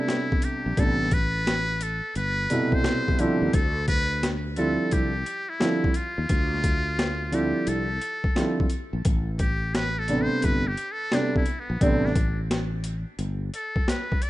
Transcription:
0.00 0.73 C3 medium
0.00 0.73 G3 medium
0.00 0.73 A3 soft
0.00 0.74 B3 soft
0.00 0.74 D4 medium
0.00 0.46 E4 medium
0.08 snare medium
0.08 closed hi-hat medium
0.32 kick medium
0.42 0.81 G4 medium
0.42 closed hi-hat medium
0.66 0.76 A#1 medium
0.77 2.00 A1 medium
0.77 1.05 C3 medium
0.77 1.05 G3 medium
0.77 1.05 A3 medium
0.77 1.06 B3 soft
0.77 1.06 D4 medium
0.77 1.15 A4 loud
0.77 kick loud
0.77 closed hi-hat medium
1.02 snare soft
1.11 1.84 B4 loud
1.11 kick medium
1.11 closed hi-hat medium
1.47 snare loud
1.47 closed hi-hat medium
1.81 2.17 A4 medium
1.81 closed hi-hat medium
2.15 2.46 G1 medium
2.15 2.76 B4 loud
2.15 closed hi-hat medium
2.50 3.49 B2 medium
2.50 3.49 C3 medium
2.50 3.18 G3 medium
2.50 3.49 A3 medium
2.50 3.19 E4 medium
2.50 closed hi-hat medium
2.72 3.22 C5 loud
2.72 kick medium
2.84 snare loud
2.84 closed hi-hat medium
3.08 kick medium
3.19 3.46 D3 medium
3.19 3.47 F3 medium
3.19 3.47 G3 medium
3.19 3.47 C4 medium
3.19 3.47 E4 medium
3.19 3.56 G4 medium
3.19 closed hi-hat medium
3.42 3.52 D#2 medium
3.53 4.76 D2 medium
3.53 3.88 A4 loud
3.53 kick loud
3.53 closed hi-hat medium
3.88 4.29 B4 loud
3.88 kick medium
3.88 closed hi-hat medium
4.23 snare loud
4.23 closed hi-hat medium
4.56 5.10 D3 medium
4.56 5.10 F3 medium
4.56 5.10 G3 medium
4.56 5.11 C4 medium
4.56 5.11 E4 medium
4.56 4.94 A4 medium
4.56 closed hi-hat medium
4.91 5.22 C2 medium
4.91 5.51 G4 loud
4.91 kick medium
4.91 closed hi-hat medium
5.26 closed hi-hat medium
5.49 5.98 E4 medium
5.60 5.88 D3 medium
5.60 5.88 F3 medium
5.60 5.88 G3 soft
5.60 5.88 C4 medium
5.60 5.88 E4 medium
5.60 snare loud
5.60 closed hi-hat medium
5.84 kick medium
5.94 7.36 F4 medium
5.94 closed hi-hat medium
6.18 6.28 D#2 medium
6.29 7.52 D2 loud
6.29 kick loud
6.29 closed hi-hat medium
6.54 snare soft
6.64 kick medium
6.64 closed hi-hat medium
6.99 snare loud
6.99 closed hi-hat medium
7.32 7.85 D3 medium
7.32 7.85 F3 medium
7.32 7.85 G3 medium
7.32 7.85 C4 medium
7.32 7.86 E4 medium
7.32 7.70 G4 medium
7.32 closed hi-hat medium
7.67 7.97 C2 medium
7.67 8.71 A4 medium
7.67 closed hi-hat medium
8.02 closed hi-hat medium
8.24 kick medium
8.35 8.63 D3 medium
8.35 8.64 F3 medium
8.35 8.64 G3 medium
8.35 8.64 C4 medium
8.35 8.64 E4 medium
8.35 snare loud
8.35 closed hi-hat medium
8.60 kick medium
8.70 closed hi-hat medium
8.93 9.04 A#1 medium
9.05 10.27 A1 medium
9.05 kick loud
9.05 closed hi-hat loud
9.39 9.77 G4 medium
9.39 kick medium
9.39 closed hi-hat medium
9.75 10.00 B4 loud
9.75 snare loud
9.75 closed hi-hat medium
9.99 10.23 A4 medium
10.08 10.61 C3 medium
10.08 10.61 G3 medium
10.08 10.62 A3 medium
10.08 10.62 B3 medium
10.08 10.62 D4 medium
10.08 closed hi-hat medium
10.22 10.46 C5 medium
10.42 10.74 G1 medium
10.42 10.69 B4 loud
10.42 kick medium
10.42 closed hi-hat medium
10.67 10.93 G4 medium
10.77 closed hi-hat medium
10.92 11.16 A4 medium
11.12 11.39 C3 medium
11.12 11.39 G3 medium
11.12 11.40 A3 medium
11.12 11.40 B3 soft
11.12 11.40 D4 medium
11.12 11.36 D4 medium
11.12 snare loud
11.12 closed hi-hat medium
11.36 11.61 E4 medium
11.36 kick medium
11.46 closed hi-hat medium
11.59 11.84 B3 medium
11.70 11.80 A#1 medium
11.81 13.03 A1 loud
11.81 12.08 C3 medium
11.81 12.09 G3 medium
11.81 12.09 A3 medium
11.81 12.09 B3 medium
11.81 12.07 C4 medium
11.81 12.09 D4 medium
11.81 kick loud
11.81 closed hi-hat medium
12.05 12.39 D4 medium
12.05 snare soft
12.15 kick medium
12.15 closed hi-hat medium
12.51 snare loud
12.51 closed hi-hat medium
12.84 closed hi-hat medium
13.19 13.49 G1 medium
13.19 closed hi-hat medium
13.54 13.91 A4 medium
13.54 closed hi-hat medium
13.76 kick medium
13.88 14.24 B4 medium
13.88 snare loud
13.88 closed hi-hat medium
14.12 kick medium
14.22 14.30 D5 medium
14.22 closed hi-hat medium

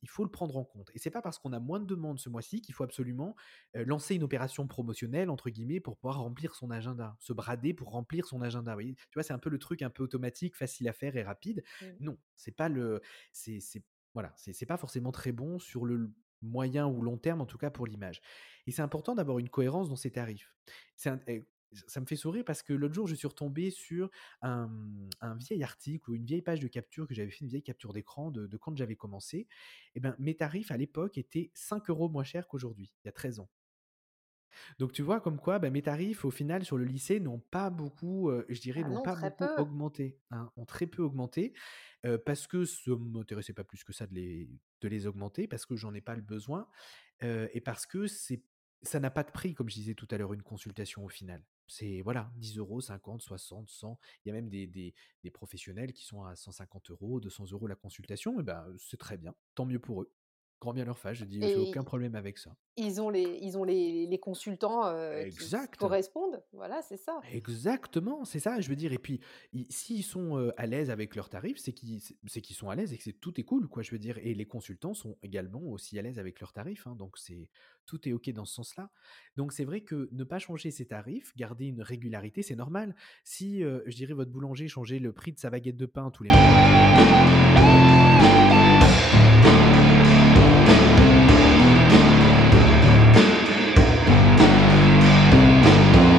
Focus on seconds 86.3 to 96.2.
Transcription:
86.30 86.91 G1 loud
86.30 86.94 G2 loud
86.30 86.94 D3 loud
86.30 86.94 G3 loud
86.30 87.24 G5 loud
86.30 kick loud
86.30 crash medium
86.65 crash medium
86.95 88.15 F1 medium
86.95 88.18 F2 medium
86.95 88.19 C3 loud
86.95 88.19 F3 loud
86.95 snare loud
86.95 crash medium
87.27 crash medium
87.57 88.24 A5 loud
87.57 kick loud
87.57 crash medium
87.88 crash medium
88.18 88.77 G1 loud
88.18 88.80 G2 loud
88.18 88.81 D3 loud
88.18 88.81 G3 loud
88.18 snare loud
88.18 crash medium
88.24 88.47 G5 loud
88.50 88.81 A5 loud
88.50 crash medium
88.81 kick loud
88.81 crash loud
89.12 89.41 D1 medium
89.12 89.38 D2 medium
89.12 89.38 A2 medium
89.12 crash medium
89.42 90.33 D1 medium
89.42 90.35 D2 medium
89.42 90.35 A2 medium
89.42 90.36 D3 loud
89.42 snare loud
89.42 crash medium
89.73 crash medium
90.04 crash medium
90.36 90.65 G1 medium
90.36 90.66 G2 loud
90.36 90.67 D3 loud
90.36 90.67 G3 loud
90.36 kick loud
90.36 crash medium
90.66 90.96 D1 loud
90.66 90.97 D2 medium
90.66 90.98 A2 loud
90.66 90.98 D3 loud
90.66 snare loud
90.66 crash loud
90.97 91.27 C2 loud
90.97 91.28 C3 medium
90.97 91.28 G3 medium
90.97 91.29 C4 loud
90.97 kick loud
90.97 crash medium
91.28 91.58 D1 loud
91.28 91.59 D2 loud
91.28 91.59 A2 loud
91.28 91.59 D3 loud
91.28 kick loud
91.28 crash loud
91.60 91.89 E1 loud
91.60 91.89 E2 medium
91.60 91.90 B2 loud
91.60 91.90 E3 loud
91.60 crash medium
91.89 92.50 D1 medium
91.89 92.51 D2 loud
91.89 92.51 A2 loud
91.89 92.52 D3 loud
91.89 snare loud
91.89 crash loud
92.21 crash medium
92.52 92.81 D1 medium
92.52 92.77 D2 medium
92.52 92.78 A2 medium
92.52 kick loud
92.52 crash medium
92.82 93.13 D1 medium
92.82 93.09 D2 medium
92.82 93.09 A2 medium
92.82 crash medium
93.13 snare loud
93.13 crash medium
93.46 crash medium
93.76 kick loud
93.76 crash medium
94.07 94.37 G1 medium
94.07 94.33 G2 medium
94.07 94.33 D3 medium
94.07 crash medium
94.37 95.28 G1 medium
94.37 95.31 G2 medium
94.37 95.32 D3 loud
94.37 95.31 G3 loud
94.37 snare loud
94.37 crash medium
94.70 crash medium
95.01 crash medium
95.32 95.61 C2 loud
95.32 95.62 C3 medium
95.32 95.62 G3 loud
95.32 95.62 C4 loud
95.32 kick loud
95.32 crash medium
95.63 95.92 G1 loud
95.63 95.93 G2 loud
95.63 95.93 D3 loud
95.63 95.93 G3 loud
95.63 snare loud
95.63 crash loud
95.94 96.18 F2 loud
95.94 96.18 F3 medium
95.94 96.18 C4 medium
95.94 96.18 F4 medium
95.94 kick loud
95.94 crash medium

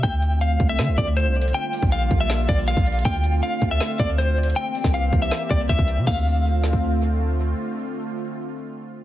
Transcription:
0.03 0.58 D2 loud
0.03 4.52 D3 medium
0.03 1.53 A3 medium
0.03 1.53 C4 medium
0.03 4.52 F4 medium
0.03 0.39 G5 loud
0.03 kick loud
0.03 closed hi-hat medium
0.22 closed hi-hat medium
0.41 0.68 F5 medium
0.41 closed hi-hat medium
0.60 0.80 C2 loud
0.60 kick medium
0.60 closed hi-hat medium
0.69 0.96 E5 medium
0.79 0.90 D3 loud
0.79 snare loud
0.79 closed hi-hat medium
0.88 0.97 C2 loud
0.98 1.27 D2 loud
0.98 1.12 D5 medium
0.98 kick loud
0.98 closed hi-hat medium
1.17 1.52 C5 medium
1.17 closed hi-hat medium
1.26 1.53 C2 loud
1.35 closed hi-hat medium
1.42 closed hi-hat medium
1.48 closed hi-hat medium
1.54 3.04 G3 medium
1.54 3.04 A#3 medium
1.54 1.90 G5 loud
1.54 closed hi-hat medium
1.73 open hi-hat medium
1.82 2.10 A#1 loud
1.82 kick loud
1.92 2.19 F5 medium
1.92 closed hi-hat medium
2.11 2.47 A#1 loud
2.11 kick medium
2.11 closed hi-hat medium
2.20 2.47 E5 medium
2.30 snare loud
2.30 closed hi-hat medium
2.49 2.76 A#1 loud
2.49 2.63 D5 medium
2.49 kick loud
2.49 closed hi-hat medium
2.67 3.03 F5 medium
2.67 closed hi-hat medium
2.77 3.04 A#1 loud
2.77 kick loud
2.86 closed hi-hat medium
2.92 closed hi-hat medium
2.99 closed hi-hat medium
3.05 3.41 D2 loud
3.05 4.55 A3 medium
3.05 6.04 C4 medium
3.05 3.41 G5 loud
3.05 kick loud
3.05 closed hi-hat medium
3.24 closed hi-hat medium
3.43 3.69 F5 medium
3.43 closed hi-hat medium
3.62 3.80 D2 loud
3.62 kick loud
3.62 closed hi-hat medium
3.71 3.98 E5 medium
3.80 snare loud
3.80 closed hi-hat medium
3.99 4.54 D2 loud
3.99 4.14 D5 medium
3.99 kick loud
3.99 closed hi-hat medium
4.18 4.54 C5 medium
4.18 closed hi-hat medium
4.37 closed hi-hat medium
4.43 closed hi-hat medium
4.50 closed hi-hat medium
4.56 6.05 E3 medium
4.56 6.06 A#3 medium
4.56 6.06 G4 medium
4.56 4.92 G5 medium
4.56 closed hi-hat medium
4.75 open hi-hat medium
4.84 5.11 C2 loud
4.84 kick medium
4.84 snare medium
4.94 5.20 F5 medium
4.94 closed hi-hat medium
5.13 5.31 C2 loud
5.13 kick medium
5.13 closed hi-hat medium
5.22 5.49 E5 medium
5.31 snare loud
5.31 closed hi-hat medium
5.50 5.69 C2 loud
5.50 5.65 D5 medium
5.50 kick medium
5.50 closed hi-hat medium
5.69 5.78 C2 loud
5.69 6.05 E5 medium
5.69 kick medium
5.69 closed hi-hat medium
5.79 5.99 C2 loud
5.79 kick loud
5.88 closed hi-hat medium
5.98 6.07 C3 loud
6.07 7.54 D2 loud
6.07 9.04 D3 medium
6.07 9.04 A3 medium
6.07 9.04 C4 medium
6.07 9.04 F4 medium
6.07 7.16 F5 medium
6.07 kick loud
6.07 crash medium
6.64 snare medium
6.73 kick medium

